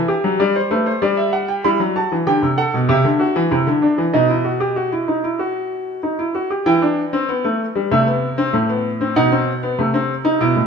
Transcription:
grand piano
Already playing: E3 E5
0.08 G4
0.24 F#3
0.40 G3 D5
0.56 C5
0.71 A3 B4
0.86 C5
1.02 G3 D5
1.17 E5
1.33 F#5
1.48 G5
1.64 G3 E4 B5
1.80 F#3
1.96 F#4 A5
2.12 E3
2.27 D3 G4 G5
2.42 C3
2.58 A4 F#5
2.74 B2
2.89 C3 G4 E5
3.04 D3
3.20 F#4
3.36 E3
3.51 C3 E4
3.67 D3
3.82 D4
3.98 E3
4.14 B2 D#4 D#5
4.29 E4
4.45 F#4
4.60 G4
4.76 F#4
4.92 E4
5.08 D#4
5.24 E4
5.39 F#4
6.03 D#4
6.19 E4
6.35 F#4
6.50 G4
6.66 E3 E4 G5
6.82 D4
7.13 C4
7.29 B3
7.44 A3
7.75 G3
7.91 C3 A3 E5
8.07 B3
8.38 C4
8.53 A2 A3
8.69 B3
9.01 C4
9.16 B2 D#4 F#5
9.32 C4
9.63 B3
9.78 C3 A3
9.94 C4
10.25 D#4
10.41 B2 E4
10.56 A2

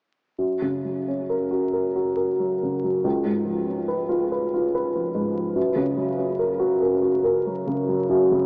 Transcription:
upright piano
0.38 F#2
0.62 C#3
0.85 F#3
1.08 C#4
1.29 A#4
1.51 F#4
1.73 A#4
1.96 F#4
2.17 A#4
2.40 F#3
2.63 C#3
2.84 F#3
3.04 C#2
3.25 G#2
3.44 F3
3.67 C#4
3.88 B4
4.09 F4
4.32 B4
4.54 F4
4.75 B4
4.95 F3
5.14 G#2
5.34 F3
5.55 F#2
5.75 C#3
5.97 F#3
6.17 C#4
6.39 A#4
6.60 F#4
6.82 A#4
7.02 F#4
7.24 A#4
7.46 F#3
7.67 C#3
7.88 F#3
8.09 F#2
8.31 C#3

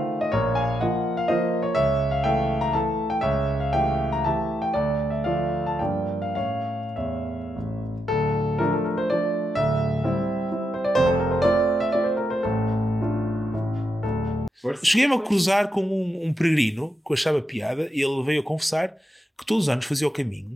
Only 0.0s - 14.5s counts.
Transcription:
grand piano
Already playing: D#3 A3 F4 C5 F5
0.21 D#5
0.32 A#1 A#4 C#5
0.55 F5 G#5
0.81 F3 A#3 F4 D#5 F#5
1.17 F5
1.28 F3 A#3 F4 C5 D#5
1.63 C#5
1.75 C#2 C#5 E5
2.11 F5
2.24 E3 A3 A4 E5 G5
2.61 A#5
2.73 E3 A3 A4 E5 A5
3.10 G5
3.21 C#2 C#5 E5
3.60 F5
3.73 E3 A3 G4 E5 G5
4.12 A#5
4.24 E3 A3 G4 E5 A5
4.62 G5
4.74 D2 A4 D5
5.10 E5
5.24 F3 A3 F4 D5 F5
5.66 A5
5.79 G2 F3 A#3 D4 D5 G5
6.22 F5
6.35 A2 A3 C#4 C#5 F5
6.96 E2 C#5 E5
7.56 A1
8.08 D1 D2 A4
8.58 F3 A3 D4 A#4
8.72 A4
8.84 A#4
8.98 C5
9.10 F3 A3 D4 D5
9.55 D1 D2 E5
10.04 G3 C4 E4
10.52 G3 C4 E4
10.74 C5
10.84 D5
10.95 F1 F2 C5
11.06 A4
11.19 A#4
11.31 C5
11.42 A3 C4 F4 D5
11.80 E5
11.92 A3 C4 F4 D5
12.04 C5
12.17 A#4
12.30 C5
12.43 A1 A2 A4
13.02 A3 D4 F4
13.53 A1 A2 A3 C#4 E4
14.03 D1 D2 A4

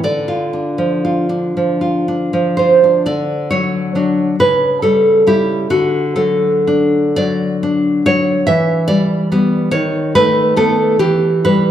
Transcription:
nylon-string guitar
0.04 D3 D5
0.28 F4
0.53 D4
0.78 F3
1.05 F4
1.29 D4
1.57 F3
1.81 F4
2.08 D4
2.33 F3
2.57 F4 C5
2.84 D4
3.06 D3 D5
3.51 F#3 C#5
3.95 F#3 D4
4.40 C#3 B4
4.82 G3 A4
5.27 G3 E4 G4
5.70 D3 F#4
6.16 F#3 A4
6.67 D4
7.16 F#3 D5
7.63 D4
8.06 F#3 C#5
8.47 E3 E5
8.88 G3 D5
9.32 G3 B3
9.71 D#3 C#5
10.15 A3 B4
10.56 A3 B3 A4
10.99 E3 G4
11.45 G3 B4

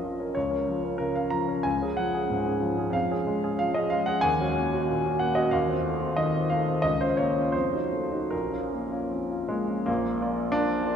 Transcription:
grand piano
Already playing: F2 F3 C#4 A#4 D#5 F5
0.03 F3
0.19 C#4 A#4
0.35 C#2 C#5
0.51 C#4 A#4
0.68 F3
0.84 C#4 A#4
0.98 C#3 A#4
1.16 C#4 A#4 F5
1.30 F3 A#5
1.48 C#4 A#4
1.63 C#2 G#5
1.82 C#4 G#4
1.97 F3 F#5
2.15 C#4 G#4
2.30 G#2
2.45 C#4 G#4
2.60 F3
2.78 C#4 G#4
2.90 F2 F5
3.11 C#4 G#4
3.27 G#3
3.43 C#4 G#4
3.59 F3 F5
3.74 C#4 G#4 D#5
3.90 G#3 F5
4.06 C#4 G#4 F#5
4.21 D#2 G#5
4.41 C#4 F#4
4.56 A#3
4.74 C#4 F#4
4.89 A#2
5.06 C#4 F#4
5.19 A#3 F#5
5.35 C#4 F#4 D#5
5.51 D#2 F5
5.69 C4 F4
5.84 A3
6.01 C4 F4
6.17 D#3 D#5
6.34 C4 F4
6.50 A3 F5
6.68 C4 F4
6.82 C#2 D#5
7.01 C#4 F4 C5
7.17 A#3 C#5
7.37 C#4 F4
7.52 F2 C5
7.73 D#4 F#4
7.92 A3
8.13 D#4 F#4
8.31 A#1 A#4
8.52 C#4 F4
8.73 A#3
8.92 C#4 F4
9.11 F2
9.31 C#4 F4
9.49 G#3 A#3
9.69 C#4 F4
9.86 A#1 A#3
10.21 F4 A#4 D5
10.52 D4 F4 A#4 D5
10.86 F4 A#4 D5

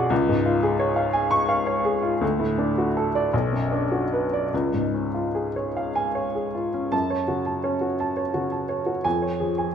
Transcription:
upright piano
Already playing: B1 F#2 F#4 G#4 D5 F#5 G#5 D6
0.10 C#2
0.29 G#2
0.46 F4
0.63 G#4
0.79 C#5
0.96 F5
1.13 G#5
1.31 C#6
1.49 F5
1.67 C#5
1.85 G#4
2.02 F4
2.21 D2
2.39 A2
2.58 D4
2.78 F#4
2.97 A4
3.15 D5
3.34 B1
3.53 F#2
3.72 D4
3.92 F#4
4.13 B4
4.33 D5
4.54 C#2
4.74 G#2
4.94 C#4
5.14 F4
5.35 G#4
5.56 C#5
5.77 F5
5.95 G#5
6.15 C#5
6.35 G#4
6.55 F4
6.74 C#4
6.92 F#2 A5
7.10 C#5
7.28 C#3 F#4
7.46 A5
7.64 C#4 C#5
7.81 F#4
8.00 A5
8.17 C#5
8.34 C#3 F#4
8.52 A5
8.69 C#5
8.86 F#4
9.04 F2 G#5
9.22 C#5
9.40 F3 G#4
9.58 G#5

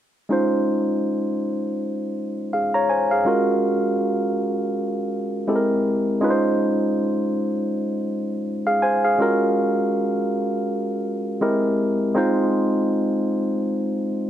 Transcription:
tine electric piano
0.29 G#3 C#4 D#4 F4 C5
2.53 G#4 F5
2.74 C#5 A#5
2.90 C5 G#5
3.11 G#4 F5
3.25 G#3 C#4 F4 F#4 A#4
5.48 G#3 C4 E4 G4 A4
5.56 A#4
6.21 G#3 C#4 D#4 F4 B4
6.30 C5
8.67 G#4 F5
8.82 C5 G#5
9.05 G#4 F5
9.19 G#3 C#4 F4 F#4 A#4
11.41 G#3 C4 E4 G4 A#4
12.14 G#3 C4 D#4 F4 C5

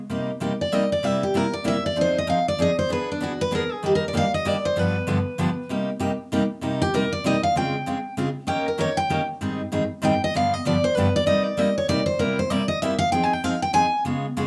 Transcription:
steel-string acoustic guitar
0.10 C3 G3 A#3 D#4 G4
0.40 C3 G3 A#3 D#4 G4
0.61 D5
0.72 C3 G3 A#3 D#4 G4 D#5
0.92 D5
1.03 C3 G3 A#3 E4 G4 E5
1.23 G4
1.34 C3 G3 A#3 E4 G4 A#4
1.53 D5
1.64 C3 G3 A#3 E4 G4 E5
1.86 D5
1.96 F3 C4 D#4 G#4
2.01 C5
2.18 D#5
2.27 F3 C4 D#4 G#4 F5
2.48 D5
2.59 F3 C4 D#4 G#4 D#5
2.79 C5
2.89 E3 B3 D4 G#4 B4
3.12 D4
3.21 E3 B3 D4 F#4 G#4
3.41 B4
3.51 E3 B3 D4 G#4 A#4
3.72 G#4
3.83 D#3 G3 A#3 D4 G4
3.95 A#4
4.08 D5
4.13 D#3 G3 A#3 D4 G4
4.17 F5
4.34 D#5
4.45 D#3 G3 A#3 D4 G4 D5
4.65 C5
4.76 G2 D3 F3 B3 D4 G4 B4
5.07 G2 D3 F3 B3 D4 G4
5.38 G2 D3 F3 B3 D4 G4
5.69 C3 G3 A#3 D#4 G4
5.99 C3 G3 A#3 D#4 G4
6.32 C3 G3 A#3 D#4 G4
6.61 C3 G3 A#3 D#4 G4
6.82 G4
6.94 C3 G3 A#3 D#4 G4 A#4
7.12 D5
7.24 C3 G3 A#3 D#4 G4 D#5
7.43 F5
7.56 C#3 G#3 C4 F4 G#4 G5
7.86 C#3 G#3 C4 F4 G#4
8.17 C#3 G#3 C4 F4 G#4
8.47 D#3 A#3 C#4 G4 A#4 G5
8.68 A#4
8.78 D#3 A#3 C#4 G4 A#4 C#5
8.97 G5
9.10 D#3 A#3 C#4 G4 A#4
9.41 G#2 D#3 G3 C4 D#4 G#4
9.72 G#2 D#3 G3 C4 D#4 G#4
10.02 G#2 D#3 G3 C4 D#4 G#4 G5
10.24 D#5
10.34 G2 D3 F3 B3 D4 G4 F5
10.54 D#5
10.65 G2 D3 F3 B3 D4 G4 D5
10.84 C5
10.95 G2 D3 F3 B3 D4 G4 B4
11.16 D5
11.26 C3 G3 A#3 D#4 G4 D#5
11.44 D5
11.57 C3 G3 A#3 D#4 G4 D#5
11.78 C#5
11.88 C3 G3 A#3 D#4 G4 D5
12.06 C5
12.19 C3 G3 A#3 E4 G4 A#4
12.39 C5
12.50 C3 G3 A#3 E4 G4 D5
12.68 D#5
12.82 C3 G3 A#3 E4 G4 E5
12.99 F5
13.12 F3 C4 D#4 G#4 G5
13.23 G#5
13.33 G5
13.44 F3 C4 D#4 G#4 F5
13.62 G5
13.73 F3 C4 D#4 G#4 G#5
14.05 C#3 G#3 B3 F4 G#4
14.37 C#3 G#3 B3 F4 G#4

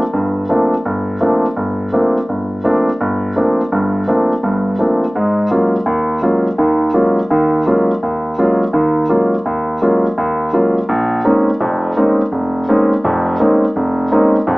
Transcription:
grand piano
0.13 G1 G2
0.49 F3 A3 A#3 C4 D4
0.85 G1
1.20 F3 A3 A#3 C4 D4
1.56 G1
1.92 F3 A3 A#3 C4 D4
2.29 G1
2.64 F3 A3 A#3 C4 D4
3.01 G1
3.36 F3 A3 A#3 C4 D4
3.72 G1 G2
4.08 F3 A3 A#3 C4 D4
4.43 G1 G2
4.79 F3 A3 A#3 C4 D4
5.15 G#2 G#3
5.51 F#3 G#3 A#3 C#4 F4
5.86 D#2
6.22 F#3 G#3 A#3 C#4 F4
6.58 D#2 D#3
6.94 F#3 G#3 A#3 C#4 F4
7.30 D#2 D#3
7.66 F#3 G#3 A#3 C#4 F4
8.03 D#2
8.38 F#3 G#3 A#3 C#4 F4
8.73 D#2 D#3
9.09 F#3 G#3 A#3 C#4 F4
9.46 D#2
9.81 F#3 G#3 A#3 C#4 F4
10.18 D#2
10.53 F#3 G#3 A#3 C#4 F4
10.89 A#1
11.24 G#3 A#3 C4 C#4 D#4
11.60 F1 F2
11.96 G#3 A#3 C4 C#4 D#4
12.32 F1
12.69 G#3 A#3 C4 C#4 D#4
13.04 F1 F2
13.40 G#3 A#3 C4 C#4 D#4
13.76 F1
14.11 G#3 A#3 C4 C#4 D#4
14.47 F1 F2

